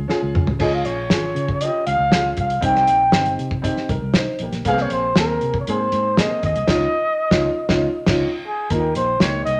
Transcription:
0.08 0.45 C#4 medium
0.08 0.45 F4 medium
0.08 0.46 G#4 medium
0.08 snare medium
0.22 0.33 C#2 medium
0.35 0.57 C#3 medium
0.35 mid tom medium
0.47 floor tom medium
0.59 0.82 C#2 loud
0.59 0.95 C#4 medium
0.59 0.96 F4 medium
0.59 0.96 G#4 loud
0.59 0.76 D#5 medium
0.59 kick loud
0.59 crash medium
0.74 0.87 F5 medium
0.85 1.07 A#1 medium
0.85 1.63 C#5 loud
0.85 closed hi-hat medium
1.10 1.33 G#1 medium
1.10 1.47 C#4 medium
1.10 1.47 F4 medium
1.10 1.47 G#4 medium
1.10 snare loud
1.10 closed hi-hat medium
1.35 1.68 C#3 loud
1.35 closed hi-hat medium
1.48 kick loud
1.61 1.97 C#4 medium
1.61 1.98 F4 medium
1.61 1.98 G4 medium
1.61 1.86 D#5 medium
1.61 closed hi-hat medium
1.87 1.98 C#2 medium
1.87 2.34 F5 loud
1.87 closed hi-hat medium
1.99 2.32 C#2 medium
2.10 2.47 C#4 medium
2.10 2.47 F4 medium
2.10 2.48 G#4 medium
2.10 snare loud
2.10 closed hi-hat medium
2.37 2.59 C2 medium
2.37 2.62 F5 medium
2.37 kick loud
2.37 closed hi-hat medium
2.50 closed hi-hat medium
2.61 2.84 C2 loud
2.61 2.98 C4 medium
2.61 2.98 D#4 medium
2.61 2.99 G4 loud
2.61 3.36 G5 loud
2.61 kick loud
2.61 closed hi-hat medium
2.76 snare soft
2.87 3.10 A#1 loud
2.87 closed hi-hat medium
3.12 3.36 G1 medium
3.12 3.49 C4 medium
3.12 3.49 D#4 medium
3.12 3.50 G4 medium
3.12 snare loud
3.12 closed hi-hat medium
3.26 closed hi-hat soft
3.39 3.72 C3 loud
3.39 closed hi-hat medium
3.51 kick loud
3.62 3.88 C4 medium
3.62 3.89 D#4 medium
3.62 3.89 G4 loud
3.62 kick medium
3.62 closed hi-hat medium
3.77 snare soft
3.89 4.00 C2 medium
3.89 4.14 A#4 medium
3.89 kick loud
3.89 closed hi-hat medium
4.02 4.24 C2 loud
4.14 4.39 D#4 medium
4.14 4.39 C5 medium
4.14 snare loud
4.14 closed hi-hat medium
4.39 4.51 A#1 medium
4.39 4.89 G4 medium
4.39 closed hi-hat medium
4.43 4.64 A#3 medium
4.52 4.64 A#1 medium
4.52 snare soft
4.52 closed hi-hat medium
4.65 4.87 C2 loud
4.65 5.01 A#3 medium
4.65 4.72 B3 medium
4.65 5.03 G#4 loud
4.65 4.84 F5 loud
4.65 kick loud
4.65 closed hi-hat medium
4.73 5.05 C4 medium
4.77 snare soft
4.82 4.95 C#5 medium
4.90 5.12 A#1 medium
4.90 5.17 C5 loud
4.90 closed hi-hat medium
5.15 5.38 D#2 medium
5.15 5.52 A#3 medium
5.15 5.52 C4 medium
5.15 5.52 G#4 medium
5.15 5.58 A#4 loud
5.15 snare loud
5.15 closed hi-hat medium
5.41 5.64 C3 loud
5.41 closed hi-hat medium
5.54 kick loud
5.60 5.71 C#5 medium
5.67 5.89 G#2 medium
5.67 6.04 A#3 medium
5.67 6.04 C4 medium
5.67 6.04 G#4 medium
5.67 6.22 C5 loud
5.67 closed hi-hat medium
5.92 6.25 G#2 medium
5.92 closed hi-hat medium
6.17 6.54 A#3 medium
6.17 6.54 C4 medium
6.17 6.54 G#4 medium
6.17 6.44 D#5 medium
6.17 snare loud
6.17 closed hi-hat medium
6.43 6.54 D#2 medium
6.43 8.17 D#5 loud
6.43 kick loud
6.43 closed hi-hat medium
6.56 6.67 C2 medium
6.56 closed hi-hat medium
6.67 6.85 C#2 loud
6.67 6.85 C#4 medium
6.67 6.86 D#4 loud
6.67 6.86 F4 loud
6.67 kick loud
6.67 snare loud
6.67 crash medium
7.30 7.49 C#2 medium
7.30 7.48 C#4 loud
7.30 7.48 D#4 loud
7.30 7.49 F4 loud
7.30 kick loud
7.30 snare loud
7.69 7.86 C#2 loud
7.69 7.86 C#4 medium
7.69 7.87 D#4 medium
7.69 7.88 F4 loud
7.69 kick loud
7.69 snare loud
8.06 8.24 C#2 loud
8.06 8.25 C#4 medium
8.06 8.25 D#4 loud
8.06 8.26 F4 medium
8.06 kick loud
8.06 snare loud
8.06 crash medium
8.47 8.73 G#4 medium
8.70 8.93 D#2 medium
8.70 9.07 A#3 medium
8.70 9.08 D#4 medium
8.70 8.78 F4 medium
8.70 8.96 A#4 medium
8.70 kick loud
8.70 closed hi-hat medium
8.79 9.11 G4 medium
8.95 9.18 A#1 medium
8.95 9.23 C5 loud
8.95 closed hi-hat medium
9.20 9.43 C#2 medium
9.20 9.58 A#3 medium
9.20 9.58 D#4 medium
9.20 9.59 G4 medium
9.20 9.44 C#5 loud
9.20 snare loud
9.20 closed hi-hat medium
9.44 9.60 C2 loud
9.44 9.60 D#5 loud
9.44 closed hi-hat medium

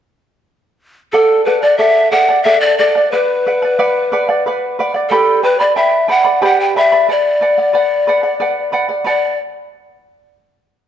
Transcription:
1.13 1.44 A4 medium
1.13 1.45 A4 medium
1.13 1.46 D5 medium
1.13 1.46 F#5 medium
1.45 1.63 A4 soft
1.45 1.63 B4 medium
1.45 1.63 D5 medium
1.45 1.62 F#5 medium
1.62 1.79 D5 medium
1.62 1.78 D5 soft
1.62 1.79 F#5 soft
1.78 2.10 A4 soft
1.78 2.11 D5 soft
1.78 2.11 E5 medium
1.78 2.12 F#5 medium
2.11 2.29 A4 soft
2.11 2.29 D5 medium
2.11 2.43 F#5 medium
2.11 2.28 F#5 medium
2.29 2.45 D5 soft
2.29 2.45 F#5 soft
2.43 2.78 A4 medium
2.43 2.79 D5 medium
2.43 2.62 E5 medium
2.43 2.79 F#5 medium
2.61 2.78 D5 medium
2.78 2.96 A4 medium
2.78 3.13 D5 medium
2.78 2.96 D5 soft
2.78 2.94 F#5 medium
2.95 3.12 D5 soft
2.95 3.12 F#5 soft
3.12 4.77 B4 medium
3.12 3.45 B4 medium
3.12 3.46 D5 medium
3.12 3.46 F#5 medium
3.47 3.62 B4 medium
3.47 3.63 D5 soft
3.47 3.61 F#5 medium
3.62 3.78 D5 soft
3.62 3.79 F#5 soft
3.79 4.11 B4 medium
3.79 4.11 D5 medium
3.79 4.12 F#5 medium
4.12 4.28 B4 medium
4.12 4.29 D5 medium
4.12 4.28 F#5 medium
4.29 4.45 D5 soft
4.29 4.45 F#5 medium
4.46 4.78 B4 medium
4.46 4.79 D5 medium
4.46 4.79 F#5 medium
4.79 4.95 B4 medium
4.79 4.95 D5 medium
4.79 4.93 F#5 medium
4.94 5.11 D5 soft
4.94 5.11 F#5 soft
5.10 5.44 G4 medium
5.10 5.45 A4 medium
5.10 5.43 B4 medium
5.10 5.43 D5 medium
5.10 5.42 G5 medium
5.10 5.43 B5 medium
5.43 5.61 B4 medium
5.43 5.60 B4 soft
5.43 5.59 D5 medium
5.43 5.60 G5 soft
5.43 5.59 B5 medium
5.60 5.75 B4 soft
5.60 5.75 D5 medium
5.60 5.76 D5 soft
5.60 5.77 B5 soft
5.76 6.07 B4 medium
5.76 6.07 D5 soft
5.76 6.07 E5 medium
5.76 6.07 G5 soft
5.76 6.08 B5 medium
6.08 6.25 B4 medium
6.08 6.24 D5 medium
6.08 6.41 F#5 medium
6.08 6.25 G5 medium
6.08 6.23 B5 medium
6.24 6.41 B4 soft
6.24 6.41 D5 soft
6.24 6.42 B5 soft
6.42 6.75 G4 medium
6.42 6.75 B4 medium
6.42 6.75 D5 medium
6.42 6.62 F#5 medium
6.42 6.75 G5 medium
6.42 6.76 B5 medium
6.60 6.76 G5 medium
6.76 6.92 B4 medium
6.76 6.92 D5 medium
6.76 7.07 E5 medium
6.76 6.93 G5 soft
6.76 6.91 B5 medium
6.92 7.07 B4 soft
6.92 7.08 D5 soft
6.92 7.09 B5 soft
7.08 7.40 B4 soft
7.08 7.41 D5 medium
7.08 8.71 D5 medium
7.08 7.41 F#5 medium
7.41 7.58 B4 medium
7.41 7.58 D5 medium
7.41 7.57 F#5 medium
7.58 7.73 D5 soft
7.58 7.73 F#5 soft
7.73 8.06 B4 medium
7.73 8.07 D5 medium
7.73 8.08 F#5 medium
8.07 8.24 B4 medium
8.07 8.23 D5 medium
8.07 8.22 F#5 medium
8.23 8.39 D5 soft
8.23 8.40 F#5 medium
8.40 8.71 B4 medium
8.40 8.72 D5 medium
8.40 8.72 F#5 medium
8.72 8.90 B4 medium
8.72 8.89 D5 medium
8.72 8.88 F#5 medium
8.89 9.05 D5 soft
8.89 9.06 F#5 soft
9.04 9.32 B4 medium
9.04 9.33 D5 medium
9.04 9.38 D5 medium
9.04 9.33 F#5 medium

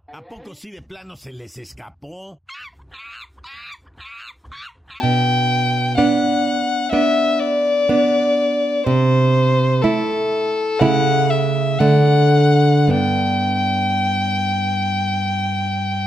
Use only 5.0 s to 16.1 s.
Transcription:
5.02 5.95 B2 soft
5.02 5.95 G5 medium
5.97 6.88 B3 soft
5.97 6.89 D4 soft
5.97 6.90 F#5 medium
6.91 7.85 B3 soft
6.91 7.86 D4 soft
6.91 7.41 E5 medium
7.39 8.85 D5 medium
7.89 8.82 B3 soft
7.89 8.83 D4 soft
8.86 9.80 C3 soft
8.86 9.83 C5 medium
9.82 10.77 A3 soft
9.82 10.77 E4 soft
9.82 10.81 A4 medium
10.80 11.77 C#3 soft
10.80 11.76 A3 soft
10.80 11.77 E4 soft
10.80 11.31 F#5 medium
11.30 11.80 E5 medium
11.79 12.88 D3 medium
11.79 12.87 A3 soft
11.79 12.87 D4 soft
11.79 12.91 F#5 medium
12.87 16.06 G2 soft
12.87 16.06 B3 soft
12.87 16.06 D4 soft
12.87 16.06 G5 medium

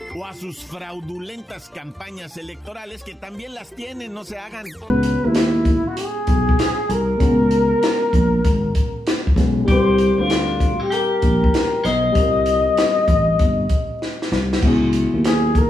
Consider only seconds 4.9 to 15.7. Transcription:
4.90 5.15 C#2 medium
4.90 7.15 G#3 medium
4.90 7.18 B3 medium
4.90 7.16 C#4 medium
4.90 7.17 F#4 medium
4.90 5.27 B4 medium
5.03 closed hi-hat medium
5.25 5.76 D#2 medium
5.25 5.89 E4 medium
5.35 snare loud
5.35 closed hi-hat medium
5.65 kick medium
5.65 closed hi-hat medium
5.87 5.97 F#4 medium
5.97 6.93 G#4 medium
5.97 closed hi-hat medium
6.27 6.53 B1 medium
6.27 kick medium
6.27 closed hi-hat medium
6.49 kick medium
6.59 snare medium
6.59 closed hi-hat medium
6.89 7.15 C2 medium
6.89 9.38 A#4 medium
6.89 closed hi-hat medium
7.17 7.72 C#2 medium
7.17 9.31 G#3 medium
7.17 9.32 C#4 medium
7.17 kick medium
7.17 closed hi-hat medium
7.22 9.35 B3 medium
7.22 9.33 F#4 medium
7.51 closed hi-hat medium
7.83 snare loud
7.83 closed hi-hat medium
8.13 8.39 A#1 medium
8.13 kick medium
8.13 closed hi-hat medium
8.45 8.70 G#1 medium
8.45 kick medium
8.45 closed hi-hat medium
8.75 kick medium
8.75 closed hi-hat medium
9.07 snare loud
9.07 closed hi-hat medium
9.27 kick medium
9.35 9.62 B1 medium
9.35 9.67 G#3 medium
9.35 9.68 C#4 medium
9.35 9.68 F#4 medium
9.35 9.69 B4 medium
9.35 kick medium
9.35 snare soft
9.35 closed hi-hat medium
9.65 10.10 C2 medium
9.65 12.10 G3 medium
9.65 12.11 C4 medium
9.65 10.18 G4 medium
9.65 kick loud
9.65 closed hi-hat medium
9.69 12.12 F4 medium
9.69 12.13 A#4 medium
9.69 10.22 C5 medium
9.98 closed hi-hat medium
10.18 10.70 D2 medium
10.18 10.80 D4 medium
10.18 10.84 F4 medium
10.30 snare loud
10.30 closed hi-hat loud
10.60 kick medium
10.60 closed hi-hat medium
10.80 10.91 D#4 medium
10.80 10.94 G4 medium
10.90 11.83 G4 medium
10.90 11.87 A#4 medium
10.90 closed hi-hat medium
11.22 11.48 A#1 medium
11.22 kick medium
11.22 closed hi-hat medium
11.44 kick medium
11.54 snare loud
11.54 closed hi-hat medium
11.83 12.10 B1 medium
11.83 14.31 C5 medium
11.83 14.32 D#5 loud
11.83 snare soft
11.83 closed hi-hat medium
12.12 12.67 C2 medium
12.12 14.57 G3 medium
12.12 14.58 C4 medium
12.12 kick medium
12.12 closed hi-hat medium
12.16 14.59 F4 medium
12.16 14.60 A#4 medium
12.46 closed hi-hat medium
12.78 snare loud
12.78 closed hi-hat loud
13.08 13.34 A1 medium
13.08 kick medium
13.08 closed hi-hat medium
13.39 13.65 G1 loud
13.39 kick medium
13.39 closed hi-hat medium
13.69 kick medium
13.69 closed hi-hat medium
14.02 snare medium
14.22 snare medium
14.32 14.57 C2 medium
14.32 snare medium
14.53 snare medium
14.59 15.05 C#2 loud
14.59 15.69 F#3 medium
14.59 15.69 B3 medium
14.59 kick loud
14.59 crash medium
14.64 15.69 E4 medium
14.64 15.69 G#4 medium
14.93 closed hi-hat medium
15.14 15.65 D#2 medium
15.24 15.59 G#4 loud
15.24 snare loud
15.24 closed hi-hat loud
15.55 15.69 A#4 medium
15.55 kick medium
15.55 closed hi-hat medium

